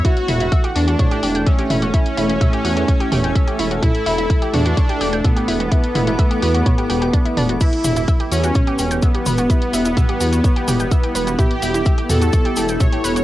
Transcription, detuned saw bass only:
\new Staff \with { instrumentName = "Detuned saw bass" } { \clef bass \time 4/4 \key a \mixolydian \tempo 4 = 127 r8 e,,8 r8 e,8 r8 e,,8 r8 e,,8 | r8 e,,8 r8 e,8 r8 e,,8 r8 e,,8 | r8 e,,8 r8 e,8 r8 e,,8 r8 e,,8 | r8 e,,8 r8 e,8 r8 e,,8 r8 e,,8 |
r8 e,,8 r8 e,8 r8 e,,8 r8 e,,8 | r8 e,,8 r8 e,8 r8 e,,8 r8 e,,8 | r8 e,,8 r8 e,8 r8 e,,8 r8 e,,8 | }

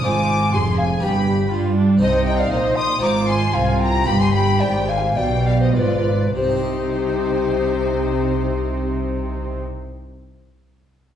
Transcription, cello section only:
\new Staff \with { instrumentName = "Cello section" } { \clef bass \time 4/4 \key c \minor \tempo 4 = 106 aes,4 f,4 g,4 g4 | c4 bes,4 aes,4 c4 | g,4 aes,4 b,4 aes,4 | c1~ |
c1 | }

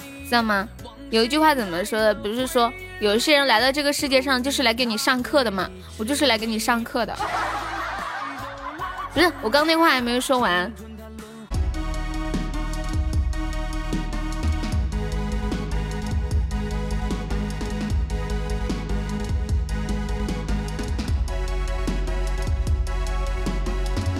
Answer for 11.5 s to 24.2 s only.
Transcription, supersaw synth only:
\new Staff \with { instrumentName = "Supersaw synth" } { \time 4/4 \key gis \minor \tempo 4 = 151 <dis' dis'' fis'' ais''>16 r16 <dis' dis'' fis'' ais'' cis'''>8 <dis' dis'' fis'' ais'' cis'''>8 <dis' dis'' fis'' ais'' cis'''>16 <dis' dis'' fis'' ais'' cis'''>16 <dis' dis'' fis'' ais'' cis'''>16 r16 <dis' dis'' fis'' ais'' cis'''>8. <dis' dis'' fis'' ais'' cis'''>16 <dis' dis'' fis'' ais'' cis'''>8 | <dis' dis'' fis'' ais'' cis'''>16 r16 <dis' dis'' fis'' ais'' cis'''>8 <dis' dis'' fis'' ais'' cis'''>8 <dis' dis'' fis'' ais'' cis'''>16 <dis' dis'' fis'' ais'' cis'''>16 <dis' dis'' fis'' ais'' cis'''>16 r16 <dis' dis'' fis'' ais'' cis'''>8. <dis' dis'' fis'' ais'' cis'''>16 <dis' dis'' fis'' ais'' cis'''>8 | <gis gis' b'>16 r16 <gis gis' b' fis'' ais''>8 <gis gis' b' fis'' b''>8 <gis gis' b' fis'' ais''>16 <gis gis' b' fis'' b''>16 <gis gis' b' fis'' cis'''>16 r16 <gis gis' b' fis'' ais''>8. <gis gis' b' fis'' ais''>16 <gis gis' b' fis'' ais''>8 | <gis gis' b' fis'' ais''>16 r16 <gis gis' b' fis'' ais''>8 <gis gis' b' fis'' b''>8 <gis gis' b' fis'' ais''>16 <gis gis' b' fis'' b''>16 <gis gis' b' fis'' cis'''>16 r16 <gis gis' b' fis'' ais''>8. <gis gis' b' fis'' ais''>16 <gis gis' b' fis'' ais''>8 |
<gis gis' ais''>16 r16 <gis gis' b' fis'' ais''>8 <gis gis' b' fis'' b''>8 <gis gis' b' fis'' ais''>16 <gis gis' b' fis'' b''>16 <gis gis' b' fis'' cis'''>16 r16 <gis gis' b' fis'' ais''>8. <gis gis' b' fis'' ais''>16 <gis gis' b' fis'' ais''>8 | <gis gis' b' fis'' ais''>16 r16 <gis gis' b' fis'' ais''>8 <gis gis' b' fis'' b''>8 <gis gis' b' fis'' ais''>16 <gis gis' b' fis'' b''>16 <gis gis' b' fis'' cis'''>16 r16 <gis gis' b' fis'' ais''>8. <gis gis' b' fis'' ais''>16 <gis gis' b' fis'' ais''>8 | <fis' cis'' e'' gis'' b''>16 r16 <fis' cis'' e'' gis'' b''>8 <fis' cis'' e'' gis'' cis'''>8 <fis' cis'' e'' gis'' b''>16 <fis' cis'' e'' gis'' cis'''>16 <fis' cis'' e'' gis'' b''>16 r16 <fis' cis'' e'' gis'' b''>8. <fis' cis'' e'' gis'' b''>16 <fis' e'' gis''>8 | <fis' cis'' e'' gis'' b''>16 r16 <fis' cis'' e'' gis'' b''>8 <fis' cis'' e'' gis'' cis'''>8 <fis' cis'' e'' gis'' b''>16 <fis' cis'' e'' gis'' cis'''>16 <fis' cis'' e'' gis'' b''>16 r16 <fis' cis'' e'' gis'' b''>8. <fis' cis'' e'' gis'' b''>16 <fis' cis'' e'' gis'' b''>8 | }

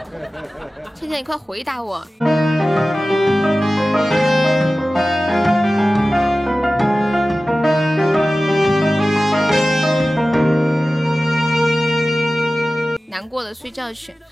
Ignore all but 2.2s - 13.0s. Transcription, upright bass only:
\new Staff \with { instrumentName = "Upright bass" } { \clef bass \time 4/4 \key ees \major \tempo 4 = 178 ees,4. bes,,4. aes,,4~ | aes,,4. ees,4. f,4~ | f,4. aes,4. des,4~ | des,4. des,4. ees,4~ |
ees,4. ees,4. aes,,4~ | aes,,4. ees,4. ees,4 | ees,1~ | ees,1 | }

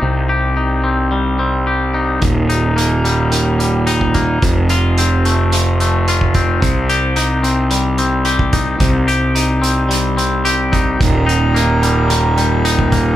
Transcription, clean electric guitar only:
\new Staff \with { instrumentName = "Clean electric guitar" } { \time 4/4 \key c \dorian \tempo 4 = 109 <c g c' ees' g'>8 g'8 ees'8 c'8 g8 c'8 g'8 ees'8 | ees,8 ees'8 bes8 g8 ees8 g8 ees'8 bes8 | f,8 f'8 c'8 a8 f8 a8 f'8 c'8 | c8 g'8 ees'8 c'8 g8 c'8 g'8 ees'8 |
c8 g'8 ees'8 c'8 g8 c'8 g'8 ees'8 | ees,8 ees'8 bes8 g8 ees8 g8 ees'8 bes8 | }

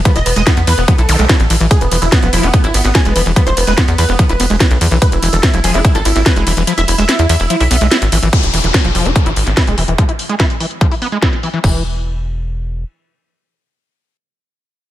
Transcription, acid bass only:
\new Staff \with { instrumentName = "Acid bass" } { \clef bass \time 4/4 \key e \major \tempo 4 = 145 f16 e'16 r16 gis16 e'16 r16 e16 r16 f16 e'16 dis16 gis16 e'16 r16 e16 e16 | r8 e16 e16 r16 f16 f16 e'16 r16 e'16 r8 e'16 gis16 e16 e16 | f16 e'16 r16 gis16 e'16 r16 e16 r16 f16 e'16 b16 gis16 e'16 r16 e16 e16 | r8 e16 e16 r16 f16 f16 e'16 r16 e'16 r8 e'16 gis16 e16 e16 |
f16 e'16 r16 gis16 e'16 r16 e16 r16 f16 e'16 b16 gis16 e'16 r16 e16 e16 | r8 e16 e16 r16 f16 f16 e'16 r16 e'16 r8 e'16 gis16 e16 e16 | f16 e'16 r16 gis16 e'16 r16 e16 r16 f16 e'16 b16 gis16 e'16 r16 e16 e16 | e8 r2. r8 |
r1 | }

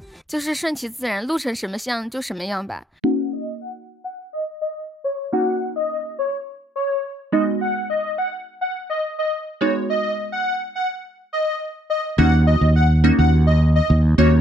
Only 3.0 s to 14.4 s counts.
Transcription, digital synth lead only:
\new Staff \with { instrumentName = "Digital synth lead" } { \time 4/4 \key ees \minor \tempo 4 = 105 ges''8 ees''8 ges''16 r8 ges''16 r16 ees''16 r16 ees''16 r8 des''16 r16 | ges''8 r16 ees''8 r16 des''16 r8. des''8 r8 dis''16 r16 | fis''8 dis''8 fis''16 r8 fis''16 r16 dis''16 r16 dis''16 r8 des''16 r16 | dis''8 r16 fis''8 r16 fis''16 r8. dis''8 r8 dis''16 r16 |
ges''8 ees''8 ges''16 r8 ges''16 r16 ees''16 r16 ees''16 r8 des''16 r16 | }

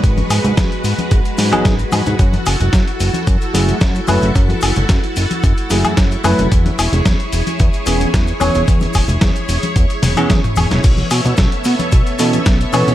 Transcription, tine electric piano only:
\new Staff \with { instrumentName = "Tine electric piano" } { \time 4/4 \key fis \minor \tempo 4 = 111 r2 r8. <fis b dis' gis'>8 r8. | r2 r8 <fis a e' gis'>8 r8 <fis a e' b'>8 | r2 r8 <fis a e' gis'>8 r8 <fis a e' b'>8 | r2 r8 <e b cis' gis'>8 r8 <e b cis' cis''>8 |
r2 r8. <e b cis' gis'>8 r8. | r2 r8 <e b cis' a'>8 r8 <e b cis' cis''>8 | }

